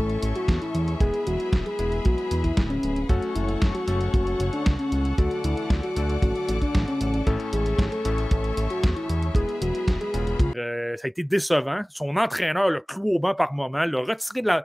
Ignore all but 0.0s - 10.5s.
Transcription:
Already playing: analog synth bass A1, electric grand piano A2 A3 C#4 E4 A4, soft synth lead A4, string section A4 C#5 E5 C#6
0.09 closed hi-hat
0.22 analog synth bass A1, closed hi-hat
0.36 soft synth lead F#4, closed hi-hat
0.48 analog synth bass E2, kick, snare, closed hi-hat
0.62 soft synth lead E4, closed hi-hat
0.75 analog synth bass E2, closed hi-hat
0.88 closed hi-hat
1.00 analog synth bass E1, electric grand piano G#3 B3 E4 G#4, soft synth lead G#4, string section G#4 B4 B5, kick, closed hi-hat
1.14 closed hi-hat
1.27 analog synth bass E1, soft synth lead F#4, closed hi-hat
1.40 closed hi-hat
1.53 analog synth bass E1, kick, snare, closed hi-hat
1.66 soft synth lead G#4, snare, closed hi-hat
1.79 analog synth bass E1, electric grand piano G#3 B3 E4 G#4, closed hi-hat
1.92 closed hi-hat
2.05 analog synth bass B1, soft synth lead F#4, kick, closed hi-hat
2.18 closed hi-hat
2.31 analog synth bass E2, closed hi-hat
2.44 soft synth lead E4, kick, closed hi-hat
2.57 analog synth bass D1, kick, snare, closed hi-hat
2.70 soft synth lead C#4, closed hi-hat
2.83 analog synth bass D1, closed hi-hat
2.96 closed hi-hat
3.09 analog synth bass F#1, electric grand piano A3 C#4 F#4 A4, soft synth lead F#4, string section A4 C#5 F#5 C#6, kick, closed hi-hat
3.23 closed hi-hat
3.35 analog synth bass F#1, soft synth lead E4, closed hi-hat
3.49 closed hi-hat
3.62 analog synth bass F#1, kick, snare, closed hi-hat
3.74 soft synth lead F#4, snare, closed hi-hat
3.88 analog synth bass F#1, electric grand piano A3 C#4 F#4 A4, closed hi-hat
4.01 closed hi-hat
4.14 analog synth bass F#1, soft synth lead F#4, kick, closed hi-hat
4.27 closed hi-hat
4.40 analog synth bass F#1, closed hi-hat
4.53 soft synth lead D4, closed hi-hat
4.66 analog synth bass C#2, kick, snare, closed hi-hat
4.79 soft synth lead C#4, closed hi-hat
4.92 analog synth bass C#2, closed hi-hat
5.05 closed hi-hat
5.18 analog synth bass D2, electric grand piano D3 A3 D4 F#4 A4, soft synth lead F#4, string section D5 D6, kick, closed hi-hat
5.31 closed hi-hat
5.44 analog synth bass D2, soft synth lead E4, closed hi-hat
5.57 closed hi-hat
5.70 analog synth bass D2, kick, snare, closed hi-hat
5.83 soft synth lead F#4, closed hi-hat
5.96 analog synth bass D2, electric grand piano D3 A3 D4 F#4 A4, closed hi-hat
6.10 closed hi-hat
6.22 analog synth bass A1, soft synth lead F#4, kick, closed hi-hat
6.36 closed hi-hat
6.49 analog synth bass A1, closed hi-hat
6.62 soft synth lead D4, kick, closed hi-hat
6.75 analog synth bass A1, kick, snare, closed hi-hat
6.88 soft synth lead C#4, closed hi-hat
7.01 analog synth bass A1, closed hi-hat
7.14 closed hi-hat
7.27 analog synth bass A1, electric grand piano A2 A3 C#4 E4 A4, soft synth lead A4, string section C#5 E5 C#6, kick, closed hi-hat
7.40 closed hi-hat
7.53 analog synth bass A1, soft synth lead G#4, closed hi-hat
7.66 closed hi-hat
7.78 analog synth bass A1, kick, snare, closed hi-hat
7.92 soft synth lead A4, snare, closed hi-hat
8.05 analog synth bass A1, electric grand piano A2 A3 C#4 E4 A4, closed hi-hat
8.18 closed hi-hat
8.31 analog synth bass A1, soft synth lead A4, kick, closed hi-hat
8.44 closed hi-hat
8.57 analog synth bass A1, closed hi-hat
8.70 soft synth lead F#4, closed hi-hat
8.83 analog synth bass E2, kick, snare, closed hi-hat
8.96 soft synth lead E4, closed hi-hat
9.09 analog synth bass E2, closed hi-hat
9.22 closed hi-hat
9.35 analog synth bass E1, electric grand piano G#3 B3 E4 G#4, soft synth lead G#4, string section G#4 B4 B5, kick, closed hi-hat
9.49 closed hi-hat
9.61 analog synth bass E1, soft synth lead F#4, closed hi-hat
9.75 closed hi-hat
9.88 analog synth bass E1, kick, snare, closed hi-hat
10.00 soft synth lead G#4, snare, closed hi-hat
10.14 analog synth bass E1, electric grand piano C#3 B3 C#4 F4 G#4, closed hi-hat
10.27 closed hi-hat
10.39 analog synth bass C#2, soft synth lead F4, string section G#4 C#5 F5, kick, closed hi-hat

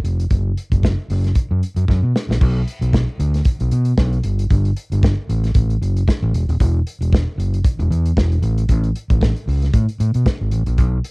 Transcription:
0.04 fingered electric bass F1, closed hi-hat
0.20 closed hi-hat
0.30 fingered electric bass F#1, kick, closed hi-hat
0.57 closed hi-hat
0.72 fingered electric bass F#1, kick, closed hi-hat
0.83 kick, snare
1.10 fingered electric bass F#1, open hi-hat
1.24 snare, closed hi-hat
1.35 kick, closed hi-hat
1.51 fingered electric bass F#2
1.63 closed hi-hat
1.76 fingered electric bass F#2, closed hi-hat
1.88 fingered electric bass F#2, kick, snare
2.02 fingered electric bass B2
2.16 snare
2.29 fingered electric bass A#1, snare
2.41 fingered electric bass B1, kick, crash
2.68 closed hi-hat
2.81 fingered electric bass B1, closed hi-hat
2.93 kick, snare
3.20 fingered electric bass D2, closed hi-hat
3.34 snare, closed hi-hat
3.45 kick, closed hi-hat
3.60 fingered electric bass B1, closed hi-hat
3.71 fingered electric bass B2, closed hi-hat
3.85 closed hi-hat
3.98 fingered electric bass B1, kick, snare
4.13 closed hi-hat
4.24 fingered electric bass G1, closed hi-hat
4.39 closed hi-hat
4.50 fingered electric bass G1, kick, closed hi-hat
4.65 closed hi-hat
4.77 closed hi-hat
4.92 fingered electric bass G1, closed hi-hat
5.03 kick, snare
5.29 fingered electric bass A1, closed hi-hat
5.44 snare, closed hi-hat
5.54 fingered electric bass A1, kick, closed hi-hat
5.70 closed hi-hat
5.82 fingered electric bass F#1, closed hi-hat
5.97 closed hi-hat
6.08 kick, snare
6.23 fingered electric bass A1
6.34 fingered electric bass E1, closed hi-hat
6.49 fingered electric bass D#1, closed hi-hat
6.60 fingered electric bass E1, kick, closed hi-hat
6.87 closed hi-hat
7.01 fingered electric bass E1, closed hi-hat
7.12 kick, snare
7.38 fingered electric bass F#1, closed hi-hat
7.54 closed hi-hat
7.64 kick, closed hi-hat
7.79 fingered electric bass E1, closed hi-hat
7.90 fingered electric bass E2, closed hi-hat
8.05 closed hi-hat
8.17 fingered electric bass E1, kick, snare
8.32 closed hi-hat
8.42 fingered electric bass A1, closed hi-hat
8.58 closed hi-hat
8.69 fingered electric bass A1, kick, closed hi-hat
8.84 closed hi-hat
8.96 closed hi-hat
9.10 fingered electric bass A1, kick, closed hi-hat
9.21 kick, snare
9.36 closed hi-hat
9.47 fingered electric bass C#2, open hi-hat
9.62 snare, closed hi-hat
9.73 fingered electric bass A2, kick, closed hi-hat
9.89 closed hi-hat
10.00 fingered electric bass A2, closed hi-hat
10.14 fingered electric bass B2, closed hi-hat
10.26 kick, snare
10.41 fingered electric bass G#1
10.51 fingered electric bass A1, closed hi-hat
10.66 fingered electric bass A#1, closed hi-hat
10.78 fingered electric bass B1, kick, closed hi-hat
11.04 closed hi-hat

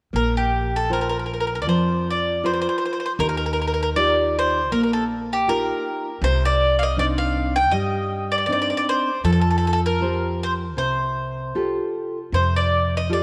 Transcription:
0.13 upright bass A#1, nylon-string guitar A#3, mandolin A#4
0.37 mandolin G4
0.76 mandolin A4
0.90 nylon-string guitar F4 A#4 C5, mandolin A#4
1.01 mandolin A#4
1.09 mandolin A#4
1.19 mandolin A#4
1.26 mandolin A#4
1.34 mandolin A#4
1.40 mandolin A#4
1.47 mandolin A#4
1.55 mandolin A#4
1.62 mandolin D5
1.66 upright bass F2, nylon-string guitar F3, mandolin C5
2.10 mandolin D5
2.44 nylon-string guitar F4 A#4 C5, mandolin C5
2.54 mandolin C5
2.62 mandolin C5
2.69 mandolin C5
2.78 mandolin C5
2.85 mandolin C5
2.93 mandolin C5
3.00 mandolin C5
3.06 mandolin C5
3.19 upright bass D#2, nylon-string guitar D#3, mandolin A#4
3.29 mandolin A#4
3.37 mandolin A#4
3.46 mandolin A#4
3.53 mandolin A#4
3.62 mandolin A#4
3.67 mandolin A#4
3.74 mandolin A#4
3.83 mandolin A#4
3.96 nylon-string guitar D#4 F4 G4, mandolin D5
4.39 mandolin C5
4.72 upright bass A#1, nylon-string guitar A#3, mandolin A#4
4.83 mandolin A#4
4.93 mandolin A4
5.33 mandolin G4
5.47 nylon-string guitar D#4 F4 G4, mandolin A#4
6.22 upright bass C2, nylon-string guitar C3, mandolin C5
6.45 mandolin D5
6.79 mandolin F5
6.83 mandolin D#5
6.97 nylon-string guitar C4 D4 D#4, mandolin D5
7.18 mandolin F5
7.56 mandolin G5
7.71 upright bass G2, nylon-string guitar G3, mandolin D#5
8.32 mandolin D5
8.38 mandolin D5
8.46 nylon-string guitar C4 D4 D#4, mandolin D5
8.52 mandolin D5
8.62 mandolin D5
8.70 mandolin D5
8.77 mandolin D5
8.89 mandolin C5
9.24 upright bass F2, nylon-string guitar F3, mandolin A4
9.33 mandolin A4
9.41 mandolin A4
9.51 mandolin A4
9.58 mandolin A4
9.67 mandolin A4
9.73 mandolin A4
9.86 mandolin A#4
10.00 nylon-string guitar F4 G4 C5
10.43 mandolin C5
10.77 upright bass C2, nylon-string guitar C3, mandolin C5
11.55 nylon-string guitar F4 G4 A4
12.32 upright bass F2, nylon-string guitar C3, mandolin C5
12.56 mandolin D5
12.97 mandolin D#5
13.09 nylon-string guitar F4 G4 A4, mandolin D5

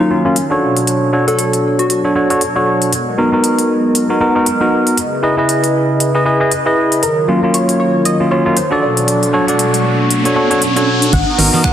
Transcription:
Already playing: analog synth pad D#3 F#3 F4 A#4 C#5
0.00 soft synth lead D#4
0.10 tine electric piano F#3 A#3 C#4 F4
0.25 tine electric piano F#3 A#3 C#4 F4, soft synth lead C#4
0.36 closed hi-hat
0.50 tine electric piano D4 F#4 A4 C#5
0.62 analog synth pad B2 D4 A4
0.77 closed hi-hat
0.87 closed hi-hat
1.13 tine electric piano D4 F#4 A4 C#5
1.27 tine electric piano D4 F#4 A4 C#5, soft synth lead A4, closed hi-hat
1.39 closed hi-hat
1.53 closed hi-hat
1.79 soft synth lead F#4, closed hi-hat
1.90 soft synth lead F#4, closed hi-hat
2.04 tine electric piano D4 F#4 A4 C#5
2.15 tine electric piano D4 F#4 A4 C#5
2.30 tine electric piano D4 F#4 A4 C#5, closed hi-hat
2.41 closed hi-hat
2.56 tine electric piano D4 F#4 A4 C#5
2.82 closed hi-hat
2.93 analog synth pad G#3 B3 A#4 D#5, closed hi-hat
3.18 tine electric piano B3 D#4 F#4 A#4
3.32 tine electric piano B3 D#4 F#4 A#4
3.44 closed hi-hat
3.59 closed hi-hat
3.95 closed hi-hat
4.09 tine electric piano B3 D#4 F#4 A#4
4.20 tine electric piano B3 D#4 F#4 A#4
4.35 tine electric piano B3 D#4 F#4 A#4
4.46 closed hi-hat
4.61 tine electric piano B3 D#4 F#4 A#4
4.87 closed hi-hat
4.97 analog synth pad C#3 E4 G#4 B4, closed hi-hat
5.23 tine electric piano E4 G#4 B4 D#5
5.37 tine electric piano E4 G#4 B4 D#5
5.49 closed hi-hat
5.64 closed hi-hat
6.00 closed hi-hat
6.15 tine electric piano E4 G#4 B4 D#5
6.25 tine electric piano E4 G#4 B4 D#5
6.40 tine electric piano E4 G#4 B4 D#5
6.51 closed hi-hat
6.66 tine electric piano E4 G#4 B4 D#5
6.92 closed hi-hat
7.03 analog synth pad D#3 F#3 F4 A#4 C#5, synth pluck A#4, closed hi-hat, riser
7.28 tine electric piano F#3 A#3 C#4 F4
7.42 tine electric piano F#3 A#3 C#4 F4
7.54 synth pluck C#5, closed hi-hat
7.69 closed hi-hat
7.80 synth pluck C#5
8.05 synth pluck D#5, closed hi-hat
8.20 tine electric piano F#3 A#3 C#4 F4
8.30 tine electric piano F#3 A#3 C#4 F4, synth pluck C#5
8.45 tine electric piano F#3 A#3 C#4 F4
8.57 synth pluck C5, closed hi-hat
8.71 tine electric piano D4 F#4 A4 D5
8.82 analog synth pad B2 D4 A4 C#6, synth pluck D5
8.97 closed hi-hat
9.08 closed hi-hat
9.23 closed hi-hat
9.33 tine electric piano D4 F#4 A4 C#5
9.48 tine electric piano D4 F#4 A4 D5, closed hi-hat
9.59 closed hi-hat
9.74 closed hi-hat
10.10 closed hi-hat
10.25 tine electric piano D4 F#4 A4 C#5, closed hi-hat
10.36 tine electric piano D4 F#4 A4 C#5
10.50 tine electric piano D4 F#4 A4 C#5, closed hi-hat
10.62 closed hi-hat
10.76 tine electric piano D4 F#4 A4 C#5, closed hi-hat
11.02 closed hi-hat
11.13 fm bass G#1, analog synth pad B3 F#4 A#5 D#6, synth pluck F#5, kick, closed hi-hat, crash
11.38 fm bass G#1, tine electric piano B3 D#4 F#4 A#4, open hi-hat
11.53 tine electric piano B3 D#4 F#4 A#4, low conga
11.64 synth pluck F#5, finger snap, kick

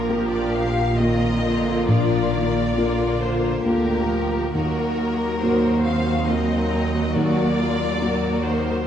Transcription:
Already playing: felt piano A#1, double bass section A#1, cello section A#2, viola section F3 A#3, french horn section A#3 F4, violin section A#4
0.08 felt piano A#3 F4 A#4, violin section G4
0.31 violin section D5
0.54 violin section F5
0.97 viola section D#3 C4, felt piano A#3 F4 A#4, violin section F4 A#4 D#5
1.44 viola section D3
1.87 felt piano A#1, viola section F3 A#3, violin section A#4 D5
2.33 viola section D#3
2.77 viola section D3 A#3, felt piano A#3 F4 A#4, violin section F4
3.21 viola section A#3, violin section C5
3.64 cello section D2, double bass section D2, viola section D3 A#3, felt piano A#3 F4 A#4, violin section G4 A#4
4.09 viola section F3
4.53 cello section D#2, double bass section D#2, felt piano D#2, viola section D#3 A#3, french horn section F#3 A#3, violin section F#4 A#4
4.98 viola section A#3
5.40 viola section D#3 A#3, felt piano A#3 F#4 A#4, violin section F#4 C5
5.85 viola section C4, violin section F5
6.28 viola section F#3, felt piano A#3 F#4 A#4, violin section D#4 A#4 D#5
7.14 felt piano D#2, viola section A#3, violin section F#4 A#4 D5
7.58 violin section F4
8.01 viola section F#3 A#3, felt piano A#3 F#4 A#4, violin section F#4
8.44 viola section D#3, violin section C5

